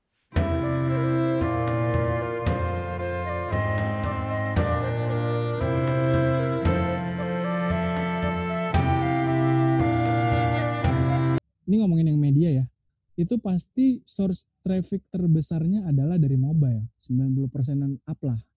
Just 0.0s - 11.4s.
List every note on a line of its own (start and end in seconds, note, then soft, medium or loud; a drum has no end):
0.32 1.42 C3 medium
0.32 0.84 C4 soft
0.32 0.85 E4 soft
0.32 0.85 E4 medium
0.32 0.86 G4 soft
0.36 1.43 C3 soft
0.36 0.61 E5 medium
0.36 frame drum medium
0.62 0.88 D5 medium
0.85 1.42 C4 soft
0.85 1.42 E4 soft
0.85 1.43 G4 soft
0.89 1.43 E4 medium
0.89 0.99 C5 medium
0.97 1.05 A#4 medium
1.04 1.42 C5 medium
1.38 2.46 A#2 medium
1.38 2.49 A#2 soft
1.38 2.41 F4 soft
1.38 2.47 F4 medium
1.38 2.48 A#4 soft
1.38 frame drum soft
1.42 2.24 D5 medium
1.68 frame drum soft
1.94 frame drum medium
2.22 2.47 A#4 medium
2.42 3.54 F2 soft
2.42 3.52 F4 soft
2.42 3.52 A4 soft
2.42 3.49 C5 soft
2.42 frame drum medium
2.47 3.50 F2 medium
2.47 2.98 F4 medium
2.47 2.98 C5 medium
2.99 3.53 F4 medium
2.99 3.25 C5 medium
3.26 3.50 D5 medium
3.26 3.30 D#5 medium
3.47 4.58 G#2 soft
3.47 4.57 D#4 soft
3.47 4.57 G#4 soft
3.47 4.58 C5 soft
3.47 4.03 D#5 medium
3.52 4.59 G#2 medium
3.52 4.56 C4 medium
3.52 frame drum medium
3.78 frame drum soft
4.03 4.11 D5 medium
4.03 frame drum medium
4.30 4.56 D#5 medium
4.53 5.04 D4 soft
4.53 5.06 F4 soft
4.53 5.07 A#4 soft
4.53 4.82 D5 medium
4.53 frame drum medium
4.57 5.63 A#2 soft
4.57 5.60 A#2 medium
4.57 5.08 D4 medium
4.83 4.89 C5 medium
5.05 5.61 D4 soft
5.05 5.62 D4 medium
5.05 5.62 F4 soft
5.05 5.63 A#4 soft
5.05 5.13 C5 medium
5.12 5.62 A#4 medium
5.57 6.63 C3 medium
5.57 6.68 C3 medium
5.57 6.61 C4 medium
5.57 6.66 E4 soft
5.57 6.64 E4 medium
5.57 6.67 G4 soft
5.57 6.41 C5 medium
5.57 frame drum soft
5.88 frame drum soft
6.13 frame drum medium
6.39 6.65 A#4 medium
6.62 8.71 F3 medium
6.62 8.70 C4 soft
6.62 8.76 F4 soft
6.62 6.99 A4 medium
6.62 8.76 A4 soft
6.62 6.94 C5 loud
6.62 frame drum medium
6.66 8.77 F3 medium
7.17 8.70 A4 medium
7.17 7.23 D5 medium
7.22 7.46 C5 medium
7.44 7.73 D5 medium
7.70 8.22 E5 loud
7.70 frame drum soft
7.97 frame drum soft
8.23 8.29 D5 medium
8.23 frame drum soft
8.49 8.73 E5 medium
8.72 9.81 C3 medium
8.72 9.82 C3 medium
8.72 9.23 C4 soft
8.72 9.24 E4 medium
8.72 9.26 G4 medium
8.72 9.25 G4 soft
8.72 9.03 G5 medium
8.72 frame drum medium
9.02 9.25 F5 loud
9.24 9.80 C4 medium
9.24 9.80 E4 medium
9.24 9.81 G4 soft
9.24 9.82 G4 medium
9.24 9.78 E5 medium
9.76 10.84 A#2 medium
9.76 10.86 A#2 medium
9.76 10.84 D4 soft
9.76 10.85 A#4 soft
9.76 10.60 F5 loud
9.76 frame drum soft
9.81 10.87 D4 medium
10.05 frame drum soft
10.32 frame drum soft
10.58 10.83 D5 medium
10.58 10.63 D#5 medium
10.80 11.38 C3 medium
10.80 11.31 C4 soft
10.80 11.32 E4 soft
10.80 11.33 G4 soft
10.80 10.90 G5 medium
10.80 frame drum medium
10.84 11.38 C3 medium
10.84 11.36 E4 medium
11.10 11.16 F5 medium
11.32 11.38 C4 soft
11.32 11.38 E4 soft
11.32 11.38 G4 medium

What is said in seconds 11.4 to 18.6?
ini ngomongin yang media ya, itu pasti source traffic terbesarnya adalah dari mobile, 90 persenan up lah.